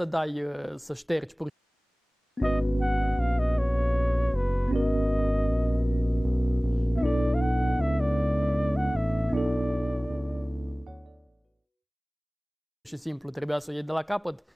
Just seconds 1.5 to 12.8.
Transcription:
2.37 tine electric piano B3 C#4
2.41 analog synth bass G#1, tine electric piano F#4, flugelhorn D#5
2.45 tine electric piano B4
2.81 flugelhorn F#5
3.18 analog synth bass A#1, flugelhorn F5
3.39 flugelhorn D#5
3.58 flugelhorn C#5
4.33 analog synth bass F#1, flugelhorn B4
4.68 analog synth bass G#1, tine electric piano B3 C#4
4.73 tine electric piano F#4 A#4, flugelhorn D#5
5.48 analog synth bass A#1
6.25 analog synth bass B1
6.63 analog synth bass A#1
6.97 tine electric piano B3 D4, flugelhorn E5
7.02 analog synth bass B1, tine electric piano E4 A4, flugelhorn D5
7.34 flugelhorn F5
7.41 flugelhorn F#5
7.78 analog synth bass C#2, flugelhorn E5
8.00 flugelhorn D5
8.77 flugelhorn F#5
8.95 analog synth bass A1, flugelhorn E5
9.29 analog synth bass B1, tine electric piano B3 D4
9.33 tine electric piano E4 A4, flugelhorn D5
10.10 analog synth bass C#2
10.87 analog synth bass D2, tine electric piano C#5 F#5
11.06 tine electric piano A4 D5
11.26 analog synth bass A1
11.45 tine electric piano F#4 B4

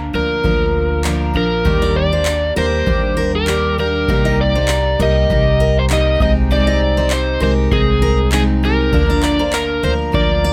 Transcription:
Already playing: upright bass D2, twelve-string acoustic guitar A#3 D4 A#4
0.13 upright bass D2, twelve-string acoustic guitar F3 A#3 D4 A#4, electric slide guitar A#4
0.43 upright bass D2, twelve-string acoustic guitar F3 A#3 D4 A#4, kick
1.04 twelve-string acoustic guitar F3 A#3 D4 A#4, clap
1.34 upright bass A#1, twelve-string acoustic guitar F3 A#3 D4 A#4, electric slide guitar A#4
1.65 upright bass D#2, twelve-string acoustic guitar D#3 G3 A#3 D4 G4, kick
1.82 steel-string acoustic guitar D5
1.96 electric slide guitar D5
2.12 twelve-string acoustic guitar A#3 D4 G4, steel-string acoustic guitar C5
2.25 clap
2.56 upright bass D#2, twelve-string acoustic guitar G3 A#3 D4 G4, steel-string acoustic guitar A#4, electric slide guitar C5
2.86 upright bass D#2, twelve-string acoustic guitar G3 A#3 D4 G4, kick
3.17 steel-string acoustic guitar A#4
3.35 electric slide guitar A#4
3.47 twelve-string acoustic guitar G3 A#3 D4 G4, clap
3.78 twelve-string acoustic guitar G3 A#3 D4 G4, electric slide guitar A#4
4.08 upright bass C2, twelve-string acoustic guitar C3 G3 A#3 D#4 G4, kick
4.25 steel-string acoustic guitar D#5
4.41 electric slide guitar D5
4.55 twelve-string acoustic guitar A#3 D#4 G4, steel-string acoustic guitar C5
4.68 clap
4.99 upright bass C2, twelve-string acoustic guitar G3 A#3 D#4 G4, steel-string acoustic guitar A#4, electric slide guitar D#5
5.29 upright bass C2, twelve-string acoustic guitar G3 A#3 D#4 G4, kick
5.60 steel-string acoustic guitar A#4
5.79 electric slide guitar C5
5.90 twelve-string acoustic guitar G3 A#3 D#4 G4, electric slide guitar D#5, clap
6.20 upright bass C2, twelve-string acoustic guitar G#3 C4 D#4 G4, electric slide guitar D#5, kick
6.51 twelve-string acoustic guitar C3 G#3 C4 D#4 G4, electric slide guitar D5
6.67 steel-string acoustic guitar D#5
6.97 twelve-string acoustic guitar C4 D#4 G4, steel-string acoustic guitar C5
7.10 electric slide guitar C5, clap
7.40 upright bass C2, twelve-string acoustic guitar G#3 C4 D#4 G4, steel-string acoustic guitar A#4, electric slide guitar C5
7.72 upright bass C2, twelve-string acoustic guitar G#3 C4 D#4, electric slide guitar G#4, kick
8.02 steel-string acoustic guitar A#4
8.32 twelve-string acoustic guitar G#3 C4 D#4, electric slide guitar G#4, clap
8.63 twelve-string acoustic guitar G#3 C4 D#4 G4, electric slide guitar A#4
8.93 upright bass D2, twelve-string acoustic guitar D3 F3 A#3 D4 A#4, kick
9.10 steel-string acoustic guitar D5
9.23 electric slide guitar D5, clap
9.39 twelve-string acoustic guitar A#3 D4 A#4, steel-string acoustic guitar C5
9.53 electric slide guitar A#4, clap
9.83 upright bass D2, twelve-string acoustic guitar F3 A#3 D4 A#4, steel-string acoustic guitar A#4, electric slide guitar C5
10.12 upright bass D2, twelve-string acoustic guitar F3 A#3 D4 A#4, electric slide guitar D5, kick
10.44 steel-string acoustic guitar D5

